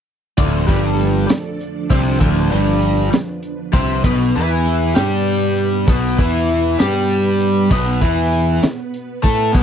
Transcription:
0.38 0.66 D1 medium
0.38 0.67 D2 loud
0.38 0.67 D3 loud
0.38 4.01 F3 medium
0.38 4.01 D4 medium
0.38 2.19 A4 medium
0.38 4.01 D5 medium
0.38 kick loud
0.38 closed hi-hat medium
0.68 1.26 G1 medium
0.68 1.28 G2 medium
0.68 1.28 G3 medium
0.68 kick medium
0.68 closed hi-hat medium
0.99 closed hi-hat medium
1.28 muted overdriven electric guitar stroke medium
1.28 muted picked electric bass stroke soft
1.28 snare loud
1.28 closed hi-hat loud
1.60 closed hi-hat medium
1.90 2.19 C2 medium
1.90 2.19 C3 medium
1.90 2.20 C4 medium
1.90 kick loud
1.90 closed hi-hat medium
2.19 2.49 D1 medium
2.19 2.49 D2 loud
2.19 2.50 D3 medium
2.19 9.50 B4 medium
2.19 kick loud
2.19 closed hi-hat medium
2.51 3.09 G1 medium
2.51 3.11 G2 medium
2.51 3.11 G3 medium
2.51 closed hi-hat medium
2.82 closed hi-hat medium
3.12 muted overdriven electric guitar stroke medium
3.12 muted picked electric bass stroke soft
3.12 snare loud
3.12 closed hi-hat medium
3.43 closed hi-hat medium
3.72 4.02 C2 medium
3.72 4.02 C3 medium
3.72 4.03 C4 medium
3.72 kick loud
3.72 closed hi-hat medium
4.04 4.32 B1 medium
4.04 4.33 B2 loud
4.04 9.62 B3 medium
4.04 4.34 B3 loud
4.04 kick loud
4.04 closed hi-hat medium
4.35 4.93 E2 medium
4.35 4.95 E3 medium
4.35 4.95 E4 medium
4.35 closed hi-hat medium
4.66 closed hi-hat medium
4.94 5.84 G2 medium
4.94 5.86 G3 medium
4.94 5.86 G4 medium
4.94 snare loud
4.94 closed hi-hat medium
5.27 closed hi-hat medium
5.57 closed hi-hat medium
5.87 6.16 B1 medium
5.87 6.17 B2 medium
5.87 6.17 B3 loud
5.87 kick loud
5.87 closed hi-hat medium
6.17 6.76 E2 medium
6.17 6.78 E3 medium
6.17 6.79 E4 medium
6.17 kick medium
6.17 closed hi-hat medium
6.49 closed hi-hat medium
6.78 7.68 G2 medium
6.78 7.70 G3 medium
6.78 7.70 G4 medium
6.78 snare loud
6.78 closed hi-hat loud
7.10 closed hi-hat medium
7.40 closed hi-hat medium
7.70 7.99 B1 medium
7.70 8.00 B2 medium
7.70 8.01 B3 loud
7.70 kick loud
7.70 closed hi-hat medium
8.01 8.59 E2 medium
8.01 8.62 E3 medium
8.01 8.62 E4 medium
8.01 kick medium
8.01 closed hi-hat medium
8.32 closed hi-hat medium
8.62 muted overdriven electric guitar stroke soft
8.62 muted picked electric bass stroke soft
8.62 snare loud
8.62 closed hi-hat medium
8.94 closed hi-hat medium
9.23 9.52 A2 medium
9.23 9.52 A3 medium
9.23 9.53 A4 medium
9.23 kick medium
9.23 closed hi-hat medium
9.52 9.62 B1 medium
9.52 9.62 B2 medium
9.52 9.62 B3 medium
9.52 kick loud
9.52 closed hi-hat medium

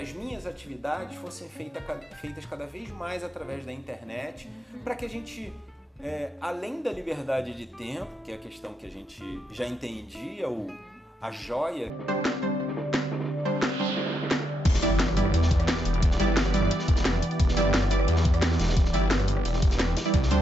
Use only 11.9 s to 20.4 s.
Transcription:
11.90 14.61 D3 medium
11.90 12.06 G3 medium
11.90 14.61 C4 medium
11.90 12.06 D4 medium
11.90 14.61 G4 medium
11.90 12.06 C5 medium
11.90 14.61 D5 medium
11.90 closed hi-hat medium
11.99 snare medium
12.08 12.19 G3 loud
12.08 12.19 D4 medium
12.08 12.19 C5 loud
12.08 closed hi-hat medium
12.25 snare loud
12.25 closed hi-hat medium
12.42 12.53 G3 medium
12.42 12.53 D4 medium
12.42 12.53 C5 medium
12.42 closed hi-hat medium
12.60 closed hi-hat medium
12.68 snare soft
12.76 snare loud
12.76 closed hi-hat medium
12.94 snare loud
13.11 snare medium
13.11 closed hi-hat medium
13.20 snare medium
13.20 closed hi-hat medium
13.23 snare medium
13.23 closed hi-hat medium
13.28 closed hi-hat medium
13.28 noise sweep medium
13.37 snare soft
13.45 13.56 G3 medium
13.45 13.56 D4 medium
13.45 13.56 C5 medium
13.45 closed hi-hat medium
13.62 snare loud
13.62 closed hi-hat medium
13.71 closed hi-hat soft
13.79 14.64 G3 medium
13.79 14.64 D4 medium
13.79 14.64 C5 medium
13.79 closed hi-hat medium
13.89 snare soft
13.96 snare loud
13.96 closed hi-hat medium
14.06 snare medium
14.06 closed hi-hat medium
14.10 snare medium
14.10 closed hi-hat medium
14.13 snare medium
14.13 closed hi-hat medium
14.22 snare loud
14.22 closed hi-hat medium
14.31 snare loud
14.31 closed hi-hat medium
14.40 snare loud
14.40 closed hi-hat medium
14.49 closed hi-hat medium
14.57 closed hi-hat soft
14.65 14.81 E1 loud
14.65 20.10 E3 medium
14.65 20.10 B3 medium
14.65 20.41 G4 medium
14.65 20.10 D5 medium
14.65 kick loud
14.65 closed hi-hat loud
14.65 closed hi-hat medium
14.65 crash loud
14.65 impact medium
14.74 snare medium
14.82 15.32 G1 loud
14.82 14.93 G3 loud
14.82 14.93 E4 medium
14.82 14.93 D5 loud
14.82 closed hi-hat medium
14.99 snare loud
14.99 closed hi-hat medium
14.99 closed hi-hat loud
15.08 cross-stick medium
15.08 closed hi-hat soft
15.17 15.28 G3 medium
15.17 15.28 E4 medium
15.17 15.28 D5 medium
15.17 closed hi-hat medium
15.17 open hi-hat medium
15.25 cross-stick soft
15.34 15.84 E2 loud
15.34 closed hi-hat medium
15.42 snare medium
15.51 kick loud
15.51 closed hi-hat medium
15.60 cross-stick soft
15.60 closed hi-hat soft
15.68 snare loud
15.68 closed hi-hat medium
15.77 snare soft
15.85 16.18 E1 loud
15.85 closed hi-hat medium
15.85 open hi-hat medium
15.94 closed hi-hat soft
16.02 kick loud
16.02 closed hi-hat loud
16.02 closed hi-hat medium
16.11 snare soft
16.20 16.70 G1 medium
16.20 16.31 G3 medium
16.20 16.31 E4 medium
16.20 16.31 D5 medium
16.20 closed hi-hat medium
16.37 snare loud
16.37 closed hi-hat loud
16.45 cross-stick medium
16.45 closed hi-hat soft
16.54 17.55 G3 medium
16.54 17.55 E4 medium
16.54 17.55 D5 medium
16.54 closed hi-hat medium
16.54 open hi-hat medium
16.63 cross-stick soft
16.71 closed hi-hat loud
16.71 closed hi-hat medium
16.79 snare soft
16.88 17.21 F1 loud
16.88 kick loud
16.88 closed hi-hat medium
16.96 snare medium
16.96 closed hi-hat soft
17.04 snare loud
17.04 closed hi-hat medium
17.22 closed hi-hat medium
17.22 open hi-hat medium
17.31 closed hi-hat soft
17.40 17.55 E1 loud
17.40 kick loud
17.40 closed hi-hat medium
17.48 snare medium
17.57 18.07 G1 loud
17.57 17.68 G3 loud
17.57 17.68 E4 loud
17.57 17.68 D5 loud
17.57 closed hi-hat medium
17.74 snare loud
17.74 closed hi-hat medium
17.82 cross-stick medium
17.82 closed hi-hat soft
17.90 18.02 G3 medium
17.90 18.02 E4 medium
17.90 18.02 D5 medium
17.90 closed hi-hat medium
17.90 open hi-hat medium
18.00 cross-stick soft
18.08 18.58 E2 loud
18.08 closed hi-hat medium
18.16 snare soft
18.24 kick loud
18.24 closed hi-hat medium
18.34 cross-stick soft
18.34 closed hi-hat soft
18.42 snare loud
18.42 closed hi-hat medium
18.51 snare medium
18.59 18.92 E1 loud
18.59 snare medium
18.59 closed hi-hat medium
18.59 open hi-hat medium
18.63 snare medium
18.63 closed hi-hat medium
18.68 snare loud
18.68 closed hi-hat soft
18.68 closed hi-hat medium
18.77 kick loud
18.77 closed hi-hat medium
18.85 snare soft
18.94 19.44 G1 loud
18.94 19.05 G3 medium
18.94 19.05 E4 medium
18.94 19.05 D5 loud
18.94 closed hi-hat medium
19.10 snare loud
19.10 closed hi-hat medium
19.20 cross-stick medium
19.20 closed hi-hat soft
19.28 closed hi-hat medium
19.28 open hi-hat medium
19.37 cross-stick soft
19.45 19.95 E1 loud
19.45 closed hi-hat loud
19.45 closed hi-hat medium
19.53 snare soft
19.62 kick loud
19.62 closed hi-hat medium
19.71 snare medium
19.71 closed hi-hat soft
19.79 snare medium
19.79 snare loud
19.79 closed hi-hat medium
19.97 snare loud
19.97 closed hi-hat medium
19.97 open hi-hat medium
20.04 20.12 G3 medium
20.04 20.12 E4 medium
20.04 20.12 D5 medium
20.04 closed hi-hat soft
20.14 20.30 C2 medium
20.14 20.41 D3 medium
20.14 20.41 C4 medium
20.14 20.41 D5 medium
20.14 kick loud
20.14 closed hi-hat medium
20.23 snare medium
20.30 20.41 D2 loud
20.30 20.41 G3 loud
20.30 20.41 D4 medium
20.30 20.41 C5 loud
20.30 closed hi-hat medium

